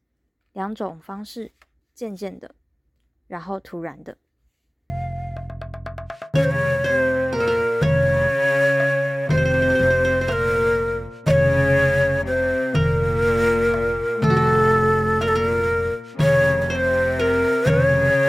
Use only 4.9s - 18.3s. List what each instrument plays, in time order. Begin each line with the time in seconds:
Already playing: upright bass F1, ney F5
5.12 darbuka ka
5.37 darbuka tek
5.50 darbuka ka
5.62 darbuka tek
5.74 darbuka ka
5.86 darbuka tek
5.98 darbuka ka
6.10 darbuka tek
6.22 darbuka ka
6.34 upright bass F1, cello section C#3, qanun C#5, ney C#5, darbuka dum
6.44 ney C5
6.49 cello section C#3, ney C#5
6.84 cello section C3, qanun C5, ney C5
7.33 cello section A#2, qanun A#4, ney A#4, darbuka ka
7.40 qanun A4
7.47 qanun A#4
7.82 upright bass F1, cello section C#3, ney C#5, qanun C#5, darbuka dum
8.80 darbuka tek
9.29 upright bass F1, cello section C3, qanun C5, ney C5, darbuka dum
9.37 qanun C5
9.45 qanun C5
9.54 qanun C5
9.62 qanun C5
9.70 qanun C5
9.75 qanun C5, darbuka ka
9.79 upright bass F1, qanun C5
9.90 qanun C5
10.05 qanun C5
10.21 qanun C5
10.28 cello section A#2, qanun A#4, ney C5, darbuka tek
10.32 ney A#4
10.78 darbuka ka
11.26 upright bass F1, cello section C#3, qanun C#5, ney D#5, darbuka dum
11.31 ney C#5
12.25 cello section C3, ney C5, darbuka ka
12.74 upright bass F1, cello section A#2, qanun A#4, ney A#4, darbuka dum
13.74 darbuka tek
14.20 upright bass F1, cello section A2, qanun A4, darbuka dum
14.24 ney A4
14.30 qanun F#4
14.37 qanun A4
15.21 cello section A#2, qanun A#4, ney A#4, darbuka tek
15.28 ney A4
15.33 cello section A#2, qanun A#4, ney A#4
16.17 upright bass F1, cello section C#3, qanun C#5, darbuka dum
16.21 ney C#5
16.62 ney C#5
16.68 cello section C3, qanun C5, ney C#5
16.75 ney C5
17.19 qanun A#4, ney A#4
17.66 upright bass F1, cello section C#3, qanun C#5, ney C#5, darbuka dum